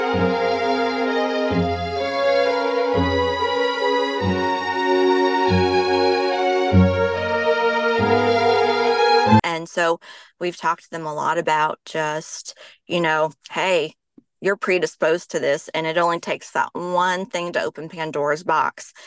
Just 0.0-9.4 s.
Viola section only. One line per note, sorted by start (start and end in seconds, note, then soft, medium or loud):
0.00 1.53 A#4 soft
1.54 1.99 G#4 soft
1.99 2.48 C#5 soft
2.47 2.95 A#4 soft
2.96 3.40 G#4 soft
3.40 3.82 A#4 soft
3.83 4.24 G#4 soft
4.24 6.69 F#4 soft
6.74 9.25 A#4 medium
9.29 9.40 C5 medium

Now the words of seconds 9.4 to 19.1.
And so we've talked to them a lot about just, you know, hey, you're predisposed to this and it only takes that one thing to open pandora's box